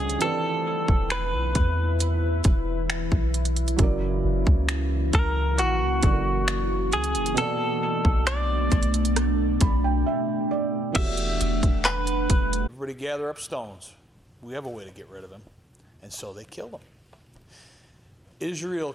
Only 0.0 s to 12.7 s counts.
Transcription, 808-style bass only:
0.00 0.17 C#2 loud
0.89 1.34 E1 loud
1.33 1.54 B1 medium
1.55 2.41 E2 loud
2.45 3.09 E1 loud
3.12 3.76 B1 loud
3.79 4.22 F#1 loud
4.24 4.45 F#1 medium
4.47 5.11 C#2 loud
5.14 5.60 C#2 loud
5.59 5.82 A#1 loud
5.81 6.02 C#2 medium
6.03 6.94 F#1 loud
6.93 7.17 C#2 loud
7.15 7.36 F#1 medium
8.05 8.69 B1 loud
8.72 9.58 B1 loud
9.61 10.04 B1 loud
10.96 11.39 E1 loud
11.41 11.62 E1 loud
11.63 12.27 E1 loud
12.30 12.68 E1 loud

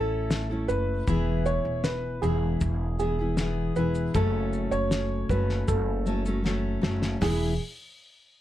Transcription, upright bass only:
0.00 0.65 A1 loud
0.69 1.04 F#1 medium
1.07 1.61 E1 medium
1.65 2.19 E1 medium
2.23 2.58 E1 loud
2.61 3.72 E1 loud
3.76 4.11 E1 medium
4.14 4.68 F#1 medium
4.72 5.26 F#1 medium
5.29 5.65 F#1 loud
5.68 6.79 F#1 loud
6.83 7.18 F#1 medium
7.21 7.57 E1 loud

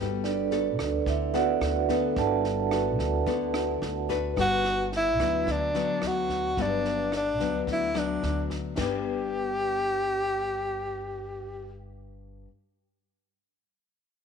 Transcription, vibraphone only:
0.24 1.03 D4 medium
0.24 1.03 A4 medium
0.24 1.03 B4 medium
0.24 1.03 D5 medium
1.08 1.34 E4 medium
1.08 1.34 E5 medium
1.34 1.86 F#4 medium
1.34 1.86 B4 medium
1.34 1.86 D5 medium
1.34 1.85 F#5 medium
1.90 2.17 D4 soft
1.90 2.17 A4 soft
1.90 2.17 B4 soft
1.90 2.16 D5 medium
2.18 2.97 A4 medium
2.18 2.96 D5 medium
2.18 2.96 F#5 medium
2.18 2.96 A5 medium

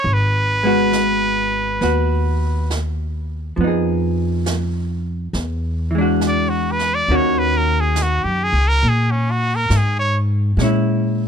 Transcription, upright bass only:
0.04 1.77 G#1 medium
1.81 3.54 D#2 medium
3.57 5.29 F2 medium
5.33 7.05 E2 medium
7.08 8.20 D#2 medium
8.24 8.51 F#2 medium
8.53 8.80 C#2 medium
8.83 9.66 A#2 medium
9.70 10.54 G#2 medium
10.57 11.27 A#2 medium

